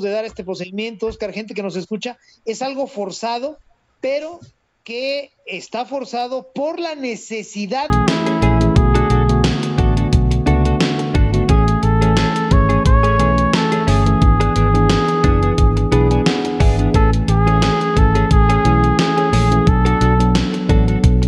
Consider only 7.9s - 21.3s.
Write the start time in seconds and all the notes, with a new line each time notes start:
Already playing: E3 A3 C#4 G#4 G#5
7.93 muted clean electric guitar stroke, closed hi-hat
8.08 E4, muted clean electric guitar stroke, snare, closed hi-hat
8.26 A3 C#4 G#4, closed hi-hat
8.42 A#1 A3 C#4 G#4, closed hi-hat
8.60 E3 A3 C#4 G#4, muted clean electric guitar stroke, closed hi-hat
8.76 B1 D3 A3 B3 F#4 G#4, muted clean electric guitar stroke, kick, closed hi-hat
8.95 D4 F#4 A4, closed hi-hat
9.10 B1 D4 F#4 A4, closed hi-hat
9.29 D3 A3 B3 F#4, muted clean electric guitar stroke, closed hi-hat
9.44 muted clean electric guitar stroke, snare, closed hi-hat
9.63 muted clean electric guitar stroke, closed hi-hat
9.78 A1 D3 A3 B3 D4 F#4 A4, kick, closed hi-hat
9.97 D4 F#4 A4, closed hi-hat
10.12 B1, muted clean electric guitar stroke, kick, closed hi-hat
10.31 muted clean electric guitar stroke, closed hi-hat
10.46 C#2 A3 B3 D4 F#4 A4, closed hi-hat
10.65 D4 F#4 A4, closed hi-hat
10.80 muted clean electric guitar stroke, snare, closed hi-hat
10.99 muted clean electric guitar stroke, closed hi-hat
11.14 G#1 D4 F#4 A4, kick, closed hi-hat
11.33 D3 A3 B3 D4 F#4 A4, closed hi-hat
11.48 A1 E3 A3 C#4 G#4, kick, closed hi-hat
11.67 muted clean electric guitar stroke, closed hi-hat
11.82 A1 A4, muted clean electric guitar stroke, closed hi-hat
12.01 E3 A3 C#4 G#4 G#5, closed hi-hat
12.16 A3 C#4 G#4, snare, closed hi-hat
12.35 muted clean electric guitar stroke, closed hi-hat
12.51 G#1 E3 A3 C#4 G#4 C#5, muted clean electric guitar stroke, kick, closed hi-hat
12.69 A3 C#4 G#4, closed hi-hat
12.85 A1 C#5, muted clean electric guitar stroke, kick, closed hi-hat
13.03 A3 C#4 G#4, closed hi-hat
13.19 B1 E3 A3 C#4 G#4 G#5, closed hi-hat
13.38 muted clean electric guitar stroke, closed hi-hat
13.53 A4, muted clean electric guitar stroke, snare, closed hi-hat
13.72 A3 C#4 G#4, closed hi-hat
13.87 G1 A3 C#4 G#4, open hi-hat
14.06 E3 A3 C#4 G#4, muted clean electric guitar stroke, closed hi-hat
14.21 G#1 E3 B3 D4 G#4, muted clean electric guitar stroke, kick, closed hi-hat
14.40 B3 D4 G#4, closed hi-hat
14.55 G#1 B3 D4 G#4, closed hi-hat
14.74 E3 B3 D4 G#4, muted clean electric guitar stroke, closed hi-hat
14.90 muted clean electric guitar stroke, snare, closed hi-hat
15.08 muted clean electric guitar stroke, closed hi-hat
15.23 F#1 E3 B3 D4 G#4, kick, closed hi-hat
15.42 B3 D4 G#4, closed hi-hat
15.58 G#1, muted clean electric guitar stroke, kick, closed hi-hat
15.77 muted clean electric guitar stroke, closed hi-hat
15.92 B1 E3 B3 D4 G#4 B5, closed hi-hat
16.11 B3 D4 G#4 G#5, closed hi-hat
16.26 F#5, muted clean electric guitar stroke, snare, closed hi-hat
16.45 muted clean electric guitar stroke, closed hi-hat
16.60 G#1 B3 D4 G#4 E5, kick, open hi-hat
16.78 E3 B3 D4 G#4, closed hi-hat
16.94 A1 E3 A3 C#4 G#4 A4 G#5, kick, closed hi-hat
17.13 closed hi-hat
17.28 A1 G#4, muted clean electric guitar stroke, closed hi-hat
17.46 E3 A3 C#4 G#4, closed hi-hat
17.62 A3 C#4 G#4, snare, closed hi-hat
17.81 muted clean electric guitar stroke, closed hi-hat
17.96 G#1 E3 A3 C#4 A4 G#5, muted clean electric guitar stroke, kick, closed hi-hat
18.15 A3 C#4 G#4, closed hi-hat
18.31 A1 G#4, muted clean electric guitar stroke, kick, closed hi-hat
18.49 A3 C#4 G#4, closed hi-hat
18.64 B1 E3 A3 C#4 E4 G#4, closed hi-hat
18.83 muted clean electric guitar stroke, closed hi-hat
18.99 G#4, muted clean electric guitar stroke, snare, closed hi-hat
19.17 A3 C#4 G#4, closed hi-hat
19.33 A#1 A3 C#4 G#4, open hi-hat
19.51 E3 A3 C#4 G#4, closed hi-hat
19.66 B1 F#3 B3 D4 A4, muted clean electric guitar stroke, kick, closed hi-hat
19.85 D4 F#4 A4, closed hi-hat
20.01 B1 D4 F#4 A4, closed hi-hat
20.19 F#3 B3 D4 A4, muted clean electric guitar stroke, closed hi-hat
20.35 muted clean electric guitar stroke, snare, closed hi-hat
20.54 muted clean electric guitar stroke, closed hi-hat
20.69 A1 F#3 B3 D4 F#4 A4, kick, closed hi-hat
20.88 D4 F#4 A4, closed hi-hat
21.03 B1, muted clean electric guitar stroke, kick, closed hi-hat
21.22 muted clean electric guitar stroke, closed hi-hat